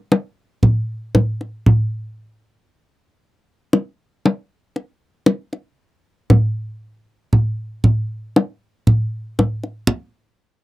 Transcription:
0.12 kendang high
0.63 kendang slap, kendang low
1.15 kendang slap, kendang high, kendang low
1.41 kendang slap
1.66 kendang low
3.73 kendang high
4.26 kendang high
4.76 kendang slap
5.26 kendang slap, kendang high
5.53 kendang slap
6.30 kendang high, kendang low
7.33 kendang low
7.84 kendang low
8.36 kendang high
8.87 kendang slap, kendang low
9.39 kendang slap, kendang high, kendang low
9.64 kendang slap
9.87 kendang low

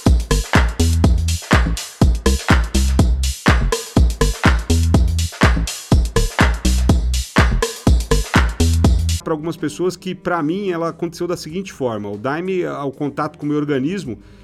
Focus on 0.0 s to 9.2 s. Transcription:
0.06 A1, kick, closed hi-hat, tambourine
0.20 closed hi-hat
0.31 G1, cross-stick, open hi-hat, tambourine
0.44 snare
0.55 kick, snare, clap, closed hi-hat, tambourine
0.69 closed hi-hat
0.80 E2, open hi-hat, tambourine
0.93 closed hi-hat
1.04 kick, closed hi-hat, tambourine
1.18 closed hi-hat
1.28 open hi-hat, tambourine
1.42 snare
1.52 kick, snare, clap, closed hi-hat, tambourine
1.66 A1
1.77 snare, open hi-hat, tambourine
2.02 F1, kick, closed hi-hat, tambourine
2.15 closed hi-hat
2.26 C2, cross-stick, open hi-hat, tambourine
2.39 snare, open hi-hat
2.50 kick, snare, clap, closed hi-hat, tambourine
2.64 closed hi-hat
2.74 C2, snare, open hi-hat, tambourine
2.88 snare, closed hi-hat
2.99 kick, closed hi-hat, tambourine
3.23 open hi-hat, tambourine
3.48 kick, snare, clap, closed hi-hat, tambourine
3.61 F1
3.72 cross-stick, open hi-hat, tambourine
3.86 closed hi-hat
3.96 A1, kick, closed hi-hat, tambourine
4.10 closed hi-hat
4.21 G1, cross-stick, open hi-hat, tambourine
4.34 snare
4.45 kick, snare, clap, closed hi-hat, tambourine
4.59 closed hi-hat
4.70 E2, open hi-hat, tambourine
4.83 closed hi-hat
4.94 kick, closed hi-hat, tambourine
5.07 closed hi-hat
5.19 open hi-hat, tambourine
5.32 snare
5.43 kick, snare, clap, closed hi-hat, tambourine
5.56 A1
5.67 snare, open hi-hat, tambourine
5.91 E1, kick, closed hi-hat, tambourine
6.05 closed hi-hat
6.16 D1, cross-stick, open hi-hat, tambourine
6.30 snare
6.40 kick, snare, clap, closed hi-hat, tambourine
6.54 closed hi-hat
6.65 B1, snare, open hi-hat, tambourine
6.78 snare, closed hi-hat
6.89 kick, closed hi-hat, tambourine
7.14 open hi-hat, tambourine
7.38 kick, snare, clap, closed hi-hat, tambourine
7.52 E1
7.62 cross-stick, open hi-hat, tambourine
7.76 closed hi-hat
7.87 A1, kick, closed hi-hat, tambourine
8.00 closed hi-hat
8.11 G1, cross-stick, open hi-hat, tambourine
8.24 snare
8.36 kick, snare, clap, closed hi-hat, tambourine
8.49 closed hi-hat
8.60 E2, open hi-hat, tambourine
8.73 closed hi-hat
8.84 kick, closed hi-hat, tambourine
8.99 closed hi-hat
9.09 open hi-hat, tambourine

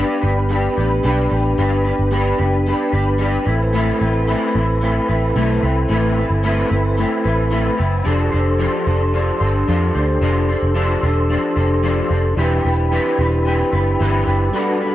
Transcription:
Already playing: G3 B3 D4 G4 B4
0.21 G1 D4 G4 B4
0.49 G3 D4 G4 B4
0.76 A1 D4 G4 B4
1.03 B1 G3 D4 G4 B4
1.31 A1 D4 G4 B4
1.58 G1 G3 D4 G4 B4
1.84 D4 G4 B4
1.99 G1
2.11 G3 D4 G4 B4
2.38 F#1 D4 G4 B4
2.66 G3 D4 G4 B4
2.92 G1 D4 G4 B4
3.19 G3 D4 G4 B4
3.46 A1 C4 E4 A4 B4
3.51 B4
3.73 A3 C4 E4 B4
4.00 A1 C4 E4 B4
4.27 A3 C4 E4 B4
4.55 A1 C4 E4 B4
4.81 A3 C4 E4 B4
5.08 A1 C4 E4 B4
5.36 B1 A3 C4 E4 B4
5.62 C2 C4 E4 B4
5.89 A1 A3 C4 E4 B4
6.17 C4 E4 B4
6.30 G1
6.43 A3 C4 E4 B4
6.69 G1 C4 E4 B4
6.97 A3 C4 E4 B4
7.24 A1 C4 E4 B4
7.51 A3 C4 E4 B4
7.77 F#1 C4 E4 B4
8.03 F1 F3 D4 G4 A4 C5
8.09 C5
8.32 F1 D4 A4 C5
8.59 F3 D4 A4 C5
8.86 F1 D4 A4 C5
9.13 F3 D4 A4 C5
9.40 G1 D4 A4 C5
9.67 F2 F3 D4 A4 C5
9.94 D2 D4 A4 C5
10.21 F1 F3 D4 A4 C5
10.48 D4 A4 C5
10.63 F1
10.75 F3 D4 A4 C5
11.02 E1 D4 A4 C5
11.29 F3 D4 A4 C5
11.56 F1 D4 A4 C5
11.82 F3 D4 A4 C5
12.10 F1 D4 A4 C5
12.36 E1 E3 C4 D4 E4 G4 B4
12.40 B4
12.64 E1 C4 G4 B4
12.92 E3 C4 G4 B4
13.19 E1 C4 G4 B4
13.45 E3 C4 G4 B4
13.73 F#1 C4 G4 B4
14.00 G1 E3 C4 G4 B4
14.27 F#1 C4 G4 B4
14.51 G3 D4 F#4 A4
14.55 F#4 B4
14.81 D4 F#4 B4

